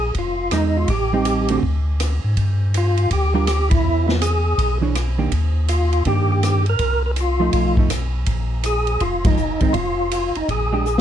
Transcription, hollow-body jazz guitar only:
0.53 G#3 D#4
1.13 G3 C4 D#4
1.50 D3 A3 C4 F#4
3.34 G3 D4 F4 A#4
4.81 E3 D4 G#4 C#5
5.18 D#3 A#3 D4 G4
6.06 D#3 A#3 D4 G4
7.40 F3 A3 D#4
7.78 F3 A3 D#4
9.26 F3 G#3 D#4
9.62 D#3 G#3 C4
10.73 G#3 D4 G4

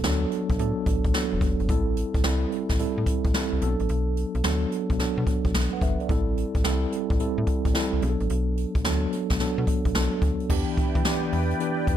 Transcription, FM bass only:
0.04 D2
0.50 B1
0.59 A2
0.87 A1
1.05 A1
1.32 E1
1.41 F#1
1.60 G1
1.69 A1
2.15 A1
2.24 C2
2.70 A1
2.80 A2
2.98 A2
3.25 A1
3.52 C2
3.62 B1
3.80 A1
3.89 B1
4.35 B1
4.44 D2
4.90 B1
4.99 B2
5.18 B2
5.45 B1
5.55 B1
5.82 G1
6.09 A1
6.55 A1
6.65 C2
7.10 A1
7.20 A2
7.38 A2
7.65 A1
7.93 C2
8.02 B1
8.21 A1
8.30 B1
8.75 B1
8.85 D2
9.31 B1
9.40 B2
9.58 B2
9.85 B1
9.95 B1
10.22 D2
10.50 E2
10.78 E3
10.95 E3
11.33 E2
11.88 E2

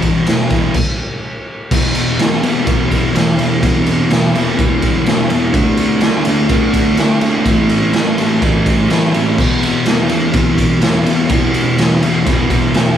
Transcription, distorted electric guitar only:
Already playing: E2
0.04 B2 E3
0.27 E2 B2
0.31 E3
0.51 E3
0.55 B2
1.71 E2 B2 E3
2.18 E2 B2 E3
2.42 E2 B2 E3
2.65 E2 B2 E3
3.14 E2 B2 E3
3.38 E2 B2 E3
3.63 E2 B2 E3
4.10 E2 B2 E3
4.35 E2 B2 E3
4.58 E2 B2 E3
5.06 E2 B2 E3
5.31 E2 B2 E3
5.53 D3 A3 D4
6.03 D3 A3 D4
6.27 D3 A3 D4
6.50 D3 A3 D4
6.98 D3 A3 D4
7.22 D3 A3 D4
7.46 A2 E3 A3
7.93 A2 E3 A3
8.18 A2 E3 A3
8.43 A2 E3 A3
8.90 A2 E3 A3
9.14 A2 E3 A3
9.39 E2 B2 E3
9.87 E2 B2 E3
10.11 E2 B2 E3
10.34 E2 B2 E3
10.82 E2 B2 E3
11.06 E2 B2 E3
11.30 E2 B2 E3
11.78 E2 B2 E3
12.03 E2 B2 E3
12.26 E2 B2 E3
12.74 E2 B2 E3

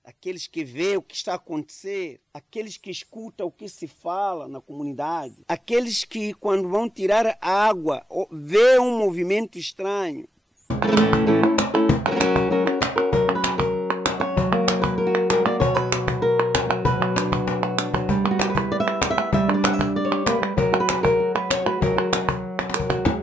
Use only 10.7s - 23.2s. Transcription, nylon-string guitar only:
10.83 E3 A3 C#4 E4 A4
10.87 E3 A3 C#4 E4 A4
10.91 E3 A3 C#4 E4 A4
10.96 A2 E3 A3 C#4 E4 A4
11.26 A2 E3 A3 C#4 E4 A4
11.43 A3 C#4 E4 A4
11.58 muted nylon-string guitar stroke
11.74 A3 C#4 E4 A4
11.89 muted nylon-string guitar stroke
12.07 F#3 C#4 F#4 A#4
12.11 F#3 C#4 F#4 A#4
12.15 F#3 C#4 F#4 A#4
12.20 F#3 C#4 F#4 A#4
12.50 F#3 C#4 F#4 A#4
12.66 C#4 F#4 A#4
12.81 muted nylon-string guitar stroke
12.96 C#4 F#4 A#4
13.12 F#3 A#4
13.28 C#4
13.35 B4
13.58 A#4
14.06 F#4
14.20 C#4 C#5
14.36 F#3
14.52 A#3
14.82 B4
14.98 A#4
15.07 F#4
15.30 G3 A#4
15.45 A#3 D5
15.60 B2 C#5
15.74 F#3 B4
16.22 A#4
16.69 F#3
16.85 B2 B4
17.00 F#3
17.16 D4
17.33 F#4
17.63 F#4
17.78 D4
17.94 F#3
18.09 G3
18.24 B3
18.31 F#4
18.41 G4
18.50 B4
18.56 E4
18.72 D5
18.80 E5
19.04 D5
19.10 E5
19.17 B3
19.33 G3 E5
19.48 D4
19.54 D5
19.66 F#5
19.73 E5
19.96 D5
20.05 C#5
20.11 G4
20.26 A#3 B4
20.42 G3
20.57 F#3 A#4
20.72 F#4
20.80 B4
21.03 A#4
21.20 F#4
21.35 B4
21.51 C#5
21.66 F#4 B4
21.81 F#3 A#4
21.96 F#4
22.13 F#4
22.75 A#4
22.89 F#4
23.06 muted nylon-string guitar stroke

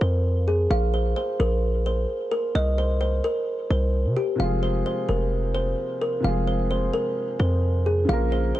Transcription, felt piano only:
4.36 C3 F3
4.40 G#3 F4
4.44 G#4
6.20 C3 F3
6.24 G#3 F4
6.28 G#4
8.05 C#3 F3
8.09 A#3 F4
8.13 A#4

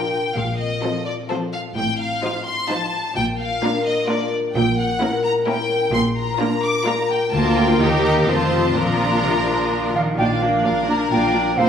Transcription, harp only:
Already playing: A#2 F3 D4 F4 A#4
0.12 D4
0.35 A#2
0.59 C4
0.82 A4
1.06 F4
1.29 A4
1.53 C4
1.76 A2
2.00 D#4
2.24 C5
2.47 F4
2.70 C5
2.94 D#4
3.16 A#2
3.40 D4
3.62 A#4
3.85 F4
4.09 A#4
4.32 D4
4.55 A#2
4.78 C#4
5.01 A#4
5.24 E4
5.48 A#4
5.71 C#4
5.94 A#2
6.17 D4
6.40 A#4
6.63 F4
6.87 A#4
7.10 D4
7.33 D3
7.56 F4 A#4
7.80 D#3
8.03 D#4 G4
8.27 F2
8.51 C4 F4
8.75 A#2
8.98 F3
9.46 D4
9.70 F4
9.94 F3
10.17 A#2
10.33 A#3
10.49 F3
10.65 D4
10.80 F4
10.95 D4
11.11 F4
11.26 F3
11.42 A#3
11.57 A#2

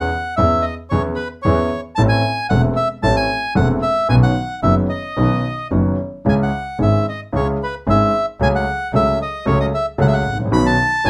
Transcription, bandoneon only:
Already playing: F#5
0.36 E5
0.62 D#5
0.90 C#5
1.16 B4
1.42 C#5
1.95 A5
2.09 G#5
2.49 F#5
2.76 E5
3.03 A5
3.16 G#5
3.56 F#5
3.82 E5
4.09 G#5
4.23 F#5
4.63 E5
4.89 D#5
6.29 G#5
6.43 F#5
6.82 E5
7.09 D#5
7.36 C#5
7.63 B4
7.90 E5
8.43 G#5
8.55 F#5
8.95 E5
9.22 D#5
9.47 C#5
9.60 D#5
9.74 E5
10.01 F#5
10.07 E5
10.13 F#5
10.53 B5
10.66 A5
11.05 G#5

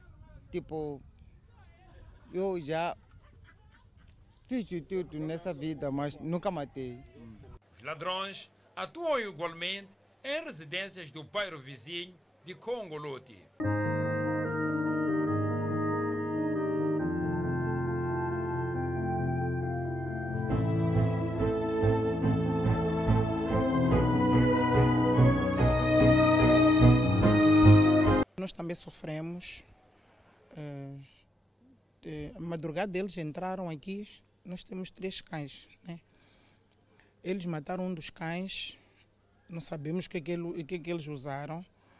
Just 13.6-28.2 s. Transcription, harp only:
Already playing: G#3 D#4
13.63 G#2
13.84 D#3
14.04 A#3
14.25 D#4
14.45 A#4
14.66 D#4
14.87 A#3
15.07 D#3
15.28 G#2
15.49 A#3
15.71 D#3
15.92 D#4
16.35 D#4
16.56 A#3
16.78 D#3
17.00 F2
17.21 C3
17.44 A3
17.65 F4
17.87 G4
18.09 F4
18.30 A3
18.53 C3
18.74 F2
18.97 A3
19.19 C3
19.41 F4
19.62 G4
19.85 F4
20.07 A3
20.29 A2 C3
20.38 C4
20.42 E4
20.47 A4
23.74 B2
23.79 B3
23.83 D#4
23.87 G#4
27.05 G#2
27.10 C4
27.14 F4
27.19 G#4

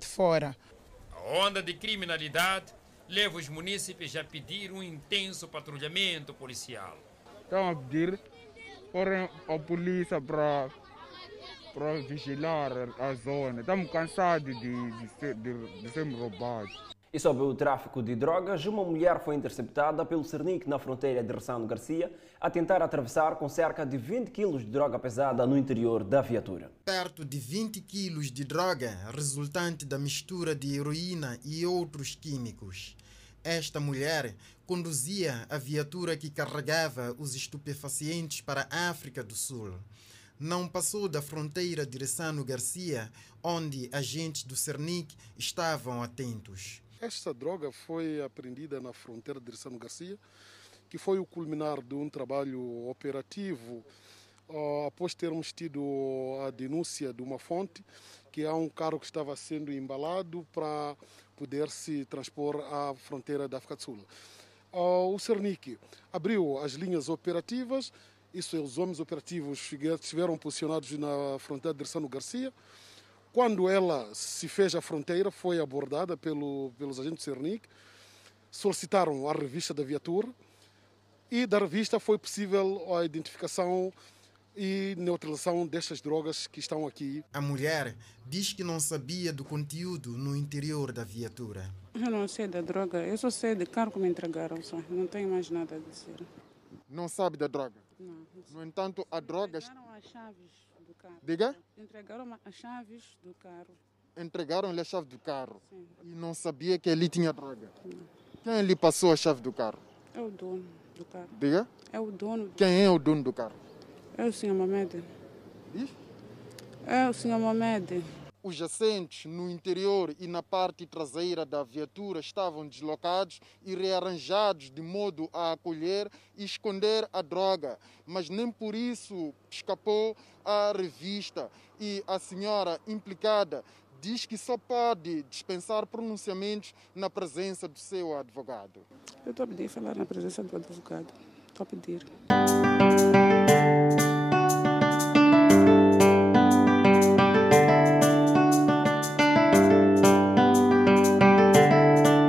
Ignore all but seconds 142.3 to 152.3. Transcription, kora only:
Already playing: G2 G3 D4 A4
142.30 B3
142.64 G4
142.80 G3
143.14 G3 G4
143.30 A4
143.48 D3
143.98 D4
144.32 F#4
144.65 D4
144.81 D4
145.15 D4
145.32 E4
145.50 G2
145.67 A4
146.00 G3
146.34 B3
146.67 G4
146.85 G3
147.18 G3 G4
147.34 A4
147.51 D3
147.68 E4
148.01 D4
148.35 F#4
148.68 D4
148.85 D4
149.19 D4
149.36 E4
149.53 G2
149.70 A4
150.03 G3
150.37 B3
150.71 G4
150.87 G3
151.21 G3 G4
151.38 A4
151.55 D3
151.71 E4
152.05 D4

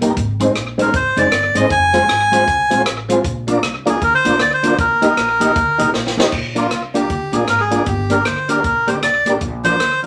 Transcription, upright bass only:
Already playing: A#1
0.17 G#1
0.56 A#1
0.94 G#1
1.17 F1
1.32 G1
1.55 G#1
1.70 F1
2.09 G#1
2.47 C2
2.71 A#1
2.86 A1
3.24 A#1
3.63 C2
4.02 D2
4.25 A#1
4.40 D2
4.79 D#2
5.17 A#1
5.56 D2
5.79 C2
5.94 A#1
6.32 A#1
6.71 C2
7.10 D2
7.33 A#1
7.48 G#1
7.87 G1
8.25 D2
8.64 A#1
8.88 D2
9.03 C2
9.26 A1
9.41 A#1
9.80 D2

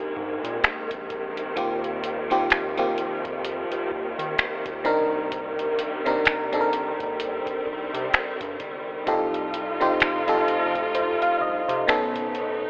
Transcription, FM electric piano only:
Already playing: A#2 A#3 C4 D4 D#4 G4 A#4
1.56 D#3 A#3 C4 F4 G4
2.30 D#3 A#3 C4 F4 G4
2.77 D#3 A#3 C4 F4 G4
4.84 C3 C4 D4 D#4 A#4
6.05 C3 C4 D4 D#4 A#4
6.52 C3 C4 D4 D#4 A4
6.61 A#4
9.07 C3 C4 D#4 F4 G4 A4
9.80 C3 C4 D#4 F4 G4 C5
10.27 C3 C4 D#4 F4 G4 A4
10.95 C5
11.22 F5
11.41 D#5
11.69 C5
11.87 B2 B3 C#4 D#4 A4

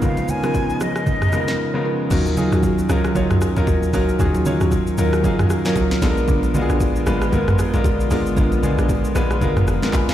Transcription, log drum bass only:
2.11 D#2
2.52 D#2
2.89 C#2
3.15 C#2
3.57 D#2
3.67 D#2
3.93 C#2
4.20 D#2
4.61 D#2
4.98 D#2
5.76 C#2
6.02 A#1
6.28 A#1
6.70 A#1
7.07 G#1
7.32 G#1
7.74 A#1
7.85 A#1
8.11 G#1
8.37 A#1
8.78 A#1
9.15 A#1
9.57 G#1
9.67 F1
9.93 A#1
10.09 G#1

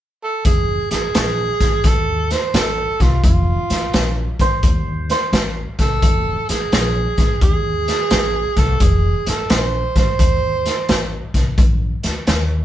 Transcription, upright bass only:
0.45 F1
0.91 A1
1.16 A#1
1.60 A1
1.84 D#2
2.54 A1
3.00 C2
3.24 F1
3.70 A1
3.94 A#1
4.40 A1
4.63 D#2
5.33 A1
5.79 C2
6.03 F1
6.49 A1
6.72 A#1
7.18 A1
7.41 D#2
8.12 A1
8.56 C2
8.80 F1
9.27 A1
9.50 A#1
9.96 A1
10.19 D#2
10.89 A1
11.34 C2
11.58 A#1
12.04 D2
12.28 D#2

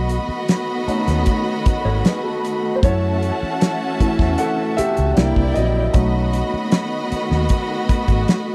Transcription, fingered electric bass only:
Already playing: B1
0.29 muted fingered electric bass stroke
0.88 muted fingered electric bass stroke
1.08 D#2
1.66 muted fingered electric bass stroke
1.85 G#1
2.83 F#2
3.43 muted fingered electric bass stroke
4.01 muted fingered electric bass stroke
4.19 E2
4.79 muted fingered electric bass stroke
4.98 C#2
5.18 C2
5.37 C2
5.57 A#1
5.95 B1
6.54 muted fingered electric bass stroke
7.12 muted fingered electric bass stroke
7.31 D#2
7.89 muted fingered electric bass stroke
8.08 G#1

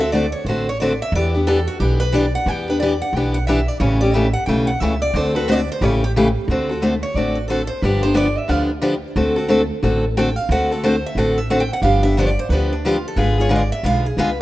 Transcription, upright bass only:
Already playing: D2
0.45 A1
1.12 E2
1.80 B1
2.46 E2
3.13 B1
3.80 A1
4.47 B1
4.81 C#2
5.14 D2
5.81 A1
6.48 D2
7.14 A1
7.82 G1
8.49 D2
9.16 D2
9.83 A1
10.49 D2
11.15 A1
11.82 G1
12.49 D2
13.16 G#1
13.83 B1
14.17 C#2

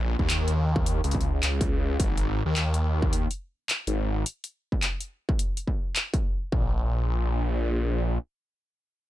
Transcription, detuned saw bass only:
Already playing: A#1
0.19 D#2
1.04 C#2
1.43 C#2
1.99 G#1
2.46 D#2
3.87 G#1
6.52 A#1

